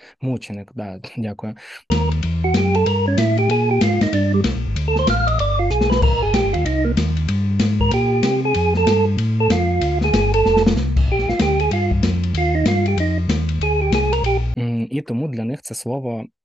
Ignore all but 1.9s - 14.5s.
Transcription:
1.90 2.22 D#2 medium
1.90 2.09 A#4 medium
1.90 snare medium
1.90 hi-hat pedal medium
1.90 ride medium
2.11 ride soft
2.23 2.54 E2 medium
2.23 ride medium
2.44 2.55 F#4 medium
2.54 2.85 F#2 medium
2.54 2.75 G4 medium
2.54 snare medium
2.54 hi-hat pedal medium
2.54 ride medium
2.74 2.86 A4 medium
2.74 ride soft
2.86 3.17 G2 medium
2.86 3.06 A#4 medium
2.86 ride medium
3.08 3.18 C#4 medium
3.17 3.48 A2 medium
3.17 3.37 E4 medium
3.17 snare medium
3.17 hi-hat pedal medium
3.17 ride medium
3.37 3.49 G4 loud
3.37 ride soft
3.48 3.80 A#2 medium
3.48 3.69 G#4 loud
3.48 ride medium
3.71 3.81 G4 medium
3.81 3.99 G#2 medium
3.81 4.02 F4 medium
3.81 snare medium
3.81 hi-hat pedal medium
3.81 ride medium
4.01 4.07 G#2 soft
4.01 4.13 D#4 medium
4.01 snare medium
4.01 ride medium
4.12 4.43 G2 medium
4.12 4.32 D4 medium
4.12 ride medium
4.34 4.41 G3 medium
4.44 4.54 C2 medium
4.44 snare medium
4.44 hi-hat pedal medium
4.44 ride medium
4.55 4.65 A#1 medium
4.65 4.75 G#1 medium
4.76 5.06 D2 medium
4.76 ride medium
4.88 4.97 A4 medium
4.96 5.08 C5 medium
4.96 snare soft
5.07 5.38 A1 medium
5.07 5.28 F5 loud
5.07 snare medium
5.07 hi-hat pedal medium
5.07 ride medium
5.27 5.38 D#5 medium
5.27 ride medium
5.38 5.69 G1 medium
5.38 5.59 D5 medium
5.38 ride medium
5.59 5.70 F4 medium
5.70 6.01 B1 medium
5.70 5.90 G#4 medium
5.70 hi-hat pedal medium
5.81 snare medium
5.90 6.01 B4 medium
5.90 snare medium
6.02 6.12 C2 medium
6.02 6.22 A#4 medium
6.02 kick medium
6.02 crash medium
6.12 6.23 A#1 soft
6.22 6.33 G1 medium
6.22 6.34 G#4 medium
6.33 6.44 A#1 medium
6.33 6.53 G4 medium
6.33 snare medium
6.33 hi-hat pedal medium
6.33 ride medium
6.45 6.55 G1 medium
6.53 6.65 D#2 medium
6.53 6.65 F4 medium
6.53 ride soft
6.65 6.96 C2 medium
6.65 6.85 D#4 medium
6.65 ride medium
6.84 6.92 A#3 medium
6.97 7.28 D#2 medium
6.97 snare medium
6.97 hi-hat pedal medium
6.97 ride medium
7.17 ride soft
7.28 7.59 G2 medium
7.28 ride medium
7.59 7.91 G#2 medium
7.59 snare medium
7.59 hi-hat pedal medium
7.59 ride medium
7.80 7.92 A#4 medium
7.80 kick medium
7.91 8.22 A#2 medium
7.91 8.41 G4 medium
7.91 ride medium
8.23 8.54 C3 medium
8.23 snare medium
8.23 hi-hat pedal medium
8.23 ride medium
8.45 8.74 G#4 medium
8.54 8.86 F2 medium
8.54 ride medium
8.74 9.05 A4 medium
8.74 snare soft
8.86 9.17 G2 medium
8.86 snare medium
8.86 hi-hat pedal medium
8.86 ride medium
9.17 9.48 A2 medium
9.17 ride medium
9.40 9.51 A4 medium
9.49 9.80 F2 medium
9.49 9.99 F4 medium
9.49 snare medium
9.49 hi-hat pedal medium
9.49 ride medium
9.81 10.12 D2 medium
9.81 ride medium
10.01 10.32 G#4 medium
10.01 snare medium
10.12 10.43 G1 loud
10.12 snare medium
10.12 hi-hat pedal medium
10.12 ride medium
10.34 10.63 A4 loud
10.34 ride medium
10.45 10.75 F1 medium
10.45 snare medium
10.56 snare medium
10.66 snare loud
10.76 11.07 C2 medium
10.76 snare medium
10.76 hi-hat pedal medium
10.96 kick medium
10.96 crash medium
11.08 11.26 A#1 medium
11.08 11.29 G4 medium
11.19 snare soft
11.28 11.34 A#1 soft
11.28 11.40 F4 medium
11.28 snare soft
11.39 11.70 D2 medium
11.39 11.60 G4 medium
11.39 snare medium
11.39 hi-hat pedal medium
11.39 ride medium
11.59 11.71 G#4 medium
11.59 ride soft
11.71 12.02 G2 medium
11.71 11.91 F4 medium
11.71 ride medium
11.91 kick medium
12.03 12.33 F2 medium
12.03 snare medium
12.03 hi-hat pedal medium
12.03 ride medium
12.23 ride soft
12.34 12.64 D#2 medium
12.34 12.55 F4 medium
12.34 ride medium
12.55 12.66 D#4 medium
12.65 12.96 G2 medium
12.65 12.86 F4 medium
12.65 snare medium
12.65 hi-hat pedal medium
12.65 ride medium
12.86 12.98 G4 medium
12.86 ride medium
12.96 13.27 F2 medium
12.96 13.18 D#4 medium
12.96 ride medium
13.28 13.59 D#2 medium
13.28 snare medium
13.28 hi-hat pedal medium
13.28 ride medium
13.49 ride soft
13.60 13.91 D2 medium
13.60 13.81 G#4 medium
13.60 ride medium
13.82 13.92 G4 medium
13.91 14.22 C2 medium
13.91 14.12 G#4 medium
13.91 snare medium
13.91 hi-hat pedal medium
13.91 ride medium
14.13 14.24 A#4 medium
14.13 ride soft
14.23 14.54 A#1 medium
14.23 14.37 G4 medium
14.23 ride medium

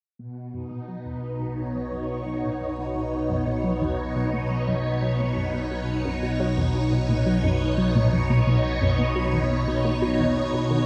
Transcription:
0.19 10.86 B1 medium
0.19 10.86 B2 medium
0.19 0.28 B2 medium
0.54 0.59 F#2 medium
0.54 10.86 D#4 medium
0.71 0.80 B2 medium
0.88 0.97 F#3 medium
0.88 10.86 B3 medium
1.06 1.14 E2 medium
1.40 1.45 B2 medium
1.48 10.86 C#5 medium
1.57 1.66 A#2 medium
1.75 1.87 F#3 medium
1.92 1.97 F#2 medium
2.26 2.35 F#3 medium
2.44 2.52 A#2 medium
2.61 2.69 F#2 medium
2.78 2.87 B2 medium
2.95 3.04 B2 medium
3.29 3.35 F#2 medium
3.47 3.56 B2 medium
3.64 3.73 F#3 medium
3.81 3.90 E2 medium
4.16 4.21 B2 medium
4.33 4.42 A#2 medium
4.50 4.63 F#3 medium
4.68 4.73 F#2 medium
5.02 5.11 F#3 medium
5.19 5.28 A#2 medium
5.37 5.45 F#2 medium
5.54 5.62 B2 medium
5.71 5.80 B2 medium
6.05 6.11 F#2 medium
6.23 6.31 B2 medium
6.40 6.49 F#3 medium
6.57 6.66 E2 medium
6.92 6.97 B2 medium
7.09 7.18 A#2 medium
7.26 7.39 F#3 medium
7.43 7.49 F#2 loud
7.78 7.87 F#3 medium
7.95 8.04 A#2 medium
8.13 8.21 F#2 medium
8.30 8.38 B2 medium
8.47 8.56 B2 medium
8.81 8.87 F#2 medium
8.99 9.07 B2 medium
9.16 9.24 F#3 medium
9.33 9.42 E2 medium
9.68 9.73 B2 medium
9.85 9.93 A#2 medium
10.02 10.15 F#3 medium
10.19 10.28 E2 medium
10.54 10.67 B2 medium
10.71 10.76 D#3 medium

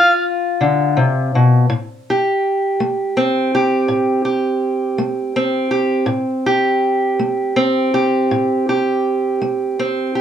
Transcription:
0.00 0.16 D3 medium
0.00 1.66 F4 medium
0.00 0.31 F5 medium
0.61 0.97 D3 medium
0.97 1.34 C3 medium
1.35 1.69 B2 medium
1.70 2.36 A2 medium
2.10 3.54 G4 medium
2.80 3.46 A3 medium
3.17 5.36 C4 medium
3.55 4.24 G4 medium
3.88 4.55 A2 medium
4.25 5.70 G4 medium
4.98 5.65 A3 medium
5.36 7.56 C4 medium
5.71 6.04 G4 medium
6.06 6.74 A2 medium
6.46 7.93 G4 medium
7.19 7.85 A3 medium
7.56 9.79 C4 medium
7.94 8.67 G4 medium
8.31 8.96 A2 medium
8.69 10.14 G4 medium
9.42 10.06 A3 medium
9.79 10.21 C4 soft
10.15 10.21 G4 soft

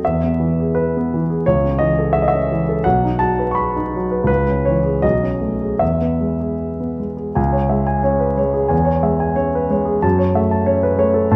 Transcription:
0.05 1.43 E2 soft
0.05 0.75 E5 medium
0.24 0.50 B3 soft
0.40 0.67 E3 soft
0.60 1.15 G#4 soft
0.75 1.45 B4 medium
0.97 1.23 B3 soft
1.14 1.40 E3 soft
1.30 1.46 G#4 soft
1.46 2.82 C#2 medium
1.46 1.80 C#5 medium
1.65 1.91 C#4 soft
1.79 2.08 E3 soft
1.79 2.14 D#5 medium
1.98 2.54 A4 soft
2.13 2.20 E5 medium
2.22 2.28 D#5 medium
2.28 2.85 E5 medium
2.34 2.61 C#4 soft
2.52 2.79 E3 soft
2.69 2.86 A4 soft
2.84 4.25 B1 medium
2.84 3.20 F#5 medium
3.04 3.32 D#4 soft
3.19 3.49 F#3 soft
3.19 3.48 A5 medium
3.39 3.96 B4 soft
3.51 4.28 B5 medium
3.51 3.57 C#6 medium
3.76 4.04 D#4 soft
3.96 4.23 F#3 soft
4.11 4.26 B4 soft
4.24 4.99 C#2 medium
4.24 4.65 B4 medium
4.48 4.78 C#4 soft
4.65 4.97 E3 soft
4.65 5.03 C#5 medium
4.84 5.03 G#4 soft
5.02 5.79 B1 soft
5.02 5.81 D#5 medium
5.23 5.54 C#4 soft
5.41 5.73 A3 soft
5.62 5.81 G#4 soft
5.79 7.34 E2 soft
5.79 7.00 E5 medium
6.01 6.33 B3 soft
6.21 6.53 G#3 soft
6.40 7.05 G#4 soft
6.80 7.13 B3 soft
6.99 7.31 G#3 soft
7.17 7.37 G#4 soft
7.35 8.67 C#2 medium
7.35 7.64 G#5 soft
7.52 7.81 C#5 soft
7.69 8.01 G#3 soft
7.69 7.98 E5 soft
7.86 8.15 G#5 medium
8.03 8.34 C#4 soft
8.03 8.31 C#5 medium
8.20 8.38 B4 soft
8.38 8.68 G#3 soft
8.38 8.65 C#5 medium
8.54 8.71 G#4 soft
8.68 9.99 E2 medium
8.68 8.97 G#5 medium
8.85 9.14 C#5 medium
9.03 9.35 G#3 soft
9.03 9.31 E5 medium
9.20 9.48 G#5 medium
9.36 9.67 C#4 soft
9.36 9.64 C#5 medium
9.55 9.72 B4 soft
9.70 10.00 G#3 soft
9.70 9.98 C#5 medium
9.85 10.03 G#4 medium
10.02 11.28 F#2 medium
10.02 10.29 A5 medium
10.19 10.45 C#5 medium
10.35 10.65 A3 medium
10.35 10.62 E5 medium
10.51 10.78 A5 medium
10.66 10.96 C#4 medium
10.66 10.93 C#5 medium
10.83 11.00 B4 medium
10.98 11.28 A3 medium
10.98 11.25 C#5 medium
11.14 11.31 A4 medium
11.31 11.36 A2 medium
11.31 11.36 A5 medium

